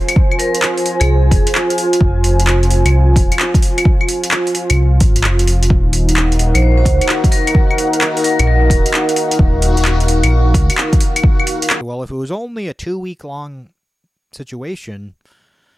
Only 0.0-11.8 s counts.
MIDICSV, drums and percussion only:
0, 0, Header, 1, 2, 480
1, 0, Start_track
1, 0, Tempo, 461538
1, 171, Time_signature, 4, 2, 24, 8
1, 12283, End_track
2, 0, Start_track
2, 0, Title_t, "Drums"
2, 88, Note_on_c, 9, 42, 59
2, 88, Note_on_c, 9, 75, 63
2, 167, Note_on_c, 9, 36, 121
2, 192, Note_off_c, 9, 42, 0
2, 192, Note_off_c, 9, 75, 0
2, 271, Note_off_c, 9, 36, 0
2, 327, Note_on_c, 9, 75, 37
2, 410, Note_on_c, 9, 46, 68
2, 431, Note_off_c, 9, 75, 0
2, 514, Note_off_c, 9, 46, 0
2, 567, Note_on_c, 9, 42, 56
2, 648, Note_off_c, 9, 42, 0
2, 648, Note_on_c, 9, 39, 110
2, 648, Note_on_c, 9, 42, 34
2, 752, Note_off_c, 9, 39, 0
2, 752, Note_off_c, 9, 42, 0
2, 806, Note_on_c, 9, 46, 41
2, 891, Note_off_c, 9, 46, 0
2, 891, Note_on_c, 9, 46, 70
2, 995, Note_off_c, 9, 46, 0
2, 1048, Note_on_c, 9, 42, 58
2, 1048, Note_on_c, 9, 75, 64
2, 1152, Note_off_c, 9, 42, 0
2, 1152, Note_off_c, 9, 75, 0
2, 1367, Note_on_c, 9, 36, 110
2, 1369, Note_on_c, 9, 46, 70
2, 1471, Note_off_c, 9, 36, 0
2, 1473, Note_off_c, 9, 46, 0
2, 1527, Note_on_c, 9, 42, 59
2, 1613, Note_on_c, 9, 39, 108
2, 1631, Note_off_c, 9, 42, 0
2, 1717, Note_off_c, 9, 39, 0
2, 1771, Note_on_c, 9, 42, 48
2, 1851, Note_on_c, 9, 46, 69
2, 1875, Note_off_c, 9, 42, 0
2, 1955, Note_off_c, 9, 46, 0
2, 2008, Note_on_c, 9, 42, 58
2, 2085, Note_on_c, 9, 36, 124
2, 2112, Note_off_c, 9, 42, 0
2, 2189, Note_off_c, 9, 36, 0
2, 2329, Note_on_c, 9, 46, 70
2, 2433, Note_off_c, 9, 46, 0
2, 2491, Note_on_c, 9, 42, 57
2, 2571, Note_off_c, 9, 42, 0
2, 2571, Note_on_c, 9, 39, 114
2, 2571, Note_on_c, 9, 42, 33
2, 2675, Note_off_c, 9, 39, 0
2, 2675, Note_off_c, 9, 42, 0
2, 2736, Note_on_c, 9, 42, 31
2, 2814, Note_on_c, 9, 46, 68
2, 2840, Note_off_c, 9, 42, 0
2, 2918, Note_off_c, 9, 46, 0
2, 2971, Note_on_c, 9, 42, 59
2, 2971, Note_on_c, 9, 75, 62
2, 3075, Note_off_c, 9, 42, 0
2, 3075, Note_off_c, 9, 75, 0
2, 3286, Note_on_c, 9, 36, 111
2, 3291, Note_on_c, 9, 46, 70
2, 3390, Note_off_c, 9, 36, 0
2, 3395, Note_off_c, 9, 46, 0
2, 3450, Note_on_c, 9, 42, 55
2, 3450, Note_on_c, 9, 75, 36
2, 3530, Note_on_c, 9, 39, 109
2, 3554, Note_off_c, 9, 42, 0
2, 3554, Note_off_c, 9, 75, 0
2, 3634, Note_off_c, 9, 39, 0
2, 3685, Note_on_c, 9, 36, 107
2, 3690, Note_on_c, 9, 42, 45
2, 3769, Note_on_c, 9, 46, 69
2, 3789, Note_off_c, 9, 36, 0
2, 3794, Note_off_c, 9, 42, 0
2, 3873, Note_off_c, 9, 46, 0
2, 3929, Note_on_c, 9, 42, 56
2, 3929, Note_on_c, 9, 75, 60
2, 4006, Note_on_c, 9, 36, 125
2, 4033, Note_off_c, 9, 42, 0
2, 4033, Note_off_c, 9, 75, 0
2, 4110, Note_off_c, 9, 36, 0
2, 4168, Note_on_c, 9, 75, 35
2, 4248, Note_on_c, 9, 46, 72
2, 4272, Note_off_c, 9, 75, 0
2, 4352, Note_off_c, 9, 46, 0
2, 4405, Note_on_c, 9, 42, 56
2, 4485, Note_off_c, 9, 42, 0
2, 4485, Note_on_c, 9, 39, 113
2, 4485, Note_on_c, 9, 42, 30
2, 4589, Note_off_c, 9, 39, 0
2, 4589, Note_off_c, 9, 42, 0
2, 4648, Note_on_c, 9, 46, 41
2, 4730, Note_off_c, 9, 46, 0
2, 4730, Note_on_c, 9, 46, 71
2, 4834, Note_off_c, 9, 46, 0
2, 4887, Note_on_c, 9, 42, 58
2, 4887, Note_on_c, 9, 75, 59
2, 4991, Note_off_c, 9, 42, 0
2, 4991, Note_off_c, 9, 75, 0
2, 5205, Note_on_c, 9, 46, 74
2, 5207, Note_on_c, 9, 36, 109
2, 5309, Note_off_c, 9, 46, 0
2, 5311, Note_off_c, 9, 36, 0
2, 5365, Note_on_c, 9, 42, 56
2, 5446, Note_on_c, 9, 39, 108
2, 5469, Note_off_c, 9, 42, 0
2, 5550, Note_off_c, 9, 39, 0
2, 5608, Note_on_c, 9, 42, 45
2, 5693, Note_on_c, 9, 46, 72
2, 5712, Note_off_c, 9, 42, 0
2, 5797, Note_off_c, 9, 46, 0
2, 5851, Note_on_c, 9, 42, 55
2, 5929, Note_on_c, 9, 36, 121
2, 5955, Note_off_c, 9, 42, 0
2, 6033, Note_off_c, 9, 36, 0
2, 6167, Note_on_c, 9, 46, 73
2, 6271, Note_off_c, 9, 46, 0
2, 6330, Note_on_c, 9, 42, 51
2, 6411, Note_off_c, 9, 42, 0
2, 6411, Note_on_c, 9, 39, 105
2, 6411, Note_on_c, 9, 42, 30
2, 6515, Note_off_c, 9, 39, 0
2, 6515, Note_off_c, 9, 42, 0
2, 6573, Note_on_c, 9, 42, 30
2, 6649, Note_on_c, 9, 46, 76
2, 6677, Note_off_c, 9, 42, 0
2, 6753, Note_off_c, 9, 46, 0
2, 6812, Note_on_c, 9, 42, 55
2, 6812, Note_on_c, 9, 75, 60
2, 6916, Note_off_c, 9, 42, 0
2, 6916, Note_off_c, 9, 75, 0
2, 7129, Note_on_c, 9, 36, 105
2, 7134, Note_on_c, 9, 46, 74
2, 7233, Note_off_c, 9, 36, 0
2, 7238, Note_off_c, 9, 46, 0
2, 7295, Note_on_c, 9, 42, 54
2, 7295, Note_on_c, 9, 75, 36
2, 7371, Note_on_c, 9, 39, 107
2, 7399, Note_off_c, 9, 42, 0
2, 7399, Note_off_c, 9, 75, 0
2, 7475, Note_off_c, 9, 39, 0
2, 7528, Note_on_c, 9, 36, 109
2, 7533, Note_on_c, 9, 42, 44
2, 7612, Note_on_c, 9, 46, 74
2, 7632, Note_off_c, 9, 36, 0
2, 7637, Note_off_c, 9, 42, 0
2, 7716, Note_off_c, 9, 46, 0
2, 7772, Note_on_c, 9, 42, 54
2, 7772, Note_on_c, 9, 75, 58
2, 7848, Note_on_c, 9, 36, 116
2, 7876, Note_off_c, 9, 42, 0
2, 7876, Note_off_c, 9, 75, 0
2, 7952, Note_off_c, 9, 36, 0
2, 8013, Note_on_c, 9, 75, 36
2, 8094, Note_on_c, 9, 46, 77
2, 8117, Note_off_c, 9, 75, 0
2, 8198, Note_off_c, 9, 46, 0
2, 8251, Note_on_c, 9, 42, 53
2, 8332, Note_off_c, 9, 42, 0
2, 8332, Note_on_c, 9, 39, 102
2, 8332, Note_on_c, 9, 42, 30
2, 8436, Note_off_c, 9, 39, 0
2, 8436, Note_off_c, 9, 42, 0
2, 8496, Note_on_c, 9, 46, 46
2, 8574, Note_off_c, 9, 46, 0
2, 8574, Note_on_c, 9, 46, 77
2, 8678, Note_off_c, 9, 46, 0
2, 8730, Note_on_c, 9, 42, 53
2, 8730, Note_on_c, 9, 75, 64
2, 8834, Note_off_c, 9, 42, 0
2, 8834, Note_off_c, 9, 75, 0
2, 9048, Note_on_c, 9, 36, 100
2, 9055, Note_on_c, 9, 46, 76
2, 9152, Note_off_c, 9, 36, 0
2, 9159, Note_off_c, 9, 46, 0
2, 9212, Note_on_c, 9, 42, 51
2, 9294, Note_on_c, 9, 39, 101
2, 9316, Note_off_c, 9, 42, 0
2, 9398, Note_off_c, 9, 39, 0
2, 9451, Note_on_c, 9, 42, 44
2, 9530, Note_on_c, 9, 46, 79
2, 9555, Note_off_c, 9, 42, 0
2, 9634, Note_off_c, 9, 46, 0
2, 9686, Note_on_c, 9, 42, 55
2, 9766, Note_on_c, 9, 36, 113
2, 9790, Note_off_c, 9, 42, 0
2, 9870, Note_off_c, 9, 36, 0
2, 10006, Note_on_c, 9, 46, 77
2, 10110, Note_off_c, 9, 46, 0
2, 10162, Note_on_c, 9, 42, 54
2, 10243, Note_off_c, 9, 42, 0
2, 10243, Note_on_c, 9, 39, 105
2, 10243, Note_on_c, 9, 42, 30
2, 10347, Note_off_c, 9, 39, 0
2, 10347, Note_off_c, 9, 42, 0
2, 10404, Note_on_c, 9, 42, 31
2, 10487, Note_on_c, 9, 46, 78
2, 10508, Note_off_c, 9, 42, 0
2, 10591, Note_off_c, 9, 46, 0
2, 10644, Note_on_c, 9, 42, 55
2, 10644, Note_on_c, 9, 75, 65
2, 10748, Note_off_c, 9, 42, 0
2, 10748, Note_off_c, 9, 75, 0
2, 10965, Note_on_c, 9, 36, 100
2, 10968, Note_on_c, 9, 46, 82
2, 11069, Note_off_c, 9, 36, 0
2, 11072, Note_off_c, 9, 46, 0
2, 11125, Note_on_c, 9, 42, 54
2, 11125, Note_on_c, 9, 75, 38
2, 11207, Note_on_c, 9, 39, 102
2, 11229, Note_off_c, 9, 42, 0
2, 11229, Note_off_c, 9, 75, 0
2, 11311, Note_off_c, 9, 39, 0
2, 11363, Note_on_c, 9, 36, 99
2, 11365, Note_on_c, 9, 42, 43
2, 11445, Note_on_c, 9, 46, 74
2, 11467, Note_off_c, 9, 36, 0
2, 11469, Note_off_c, 9, 42, 0
2, 11549, Note_off_c, 9, 46, 0
2, 11608, Note_on_c, 9, 42, 57
2, 11608, Note_on_c, 9, 75, 61
2, 11684, Note_on_c, 9, 36, 119
2, 11712, Note_off_c, 9, 42, 0
2, 11712, Note_off_c, 9, 75, 0
2, 11788, Note_off_c, 9, 36, 0
2, 11851, Note_on_c, 9, 75, 39
2, 11928, Note_on_c, 9, 46, 76
2, 11955, Note_off_c, 9, 75, 0
2, 12032, Note_off_c, 9, 46, 0
2, 12088, Note_on_c, 9, 42, 57
2, 12167, Note_off_c, 9, 42, 0
2, 12167, Note_on_c, 9, 39, 106
2, 12167, Note_on_c, 9, 42, 34
2, 12271, Note_off_c, 9, 39, 0
2, 12271, Note_off_c, 9, 42, 0
2, 12283, End_track
0, 0, End_of_file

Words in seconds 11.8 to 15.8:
well if it was only a two week long situation